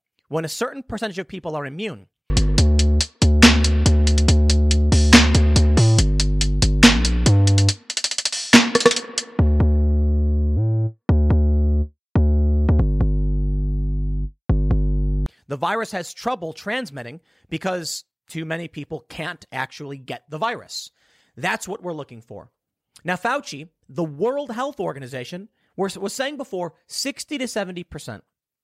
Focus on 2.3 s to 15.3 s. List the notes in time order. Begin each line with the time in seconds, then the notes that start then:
2.37 G1, closed hi-hat
2.58 D2, closed hi-hat
2.79 closed hi-hat
3.01 closed hi-hat
3.22 D2, closed hi-hat
3.43 snare, clap, closed hi-hat
3.64 closed hi-hat
3.86 D2, closed hi-hat
4.07 closed hi-hat
4.18 closed hi-hat
4.28 D2, closed hi-hat
4.49 closed hi-hat
4.71 closed hi-hat
4.92 D2, open hi-hat
5.13 snare, clap, closed hi-hat
5.35 D2, closed hi-hat
5.56 D2, closed hi-hat
5.77 A2, open hi-hat
5.98 G1, closed hi-hat
6.20 closed hi-hat
6.41 closed hi-hat
6.62 G1, closed hi-hat
6.84 snare, clap, closed hi-hat
6.94 A#1
7.05 closed hi-hat
7.26 G2, closed hi-hat
7.47 closed hi-hat
7.58 closed hi-hat
7.69 closed hi-hat
7.90 closed hi-hat
7.97 closed hi-hat
8.04 closed hi-hat
8.11 closed hi-hat
8.18 closed hi-hat
8.25 closed hi-hat
8.32 open hi-hat
8.54 snare, clap, closed hi-hat
8.75 cross-stick, closed hi-hat
8.80 closed hi-hat
8.86 cross-stick, closed hi-hat
8.91 closed hi-hat
8.96 closed hi-hat
9.18 closed hi-hat
9.39 D2
9.60 D2
10.56 A2
11.09 D2
11.30 D2
12.15 D2
12.69 D2
12.79 G1
13.01 G1
14.49 G1
14.71 G1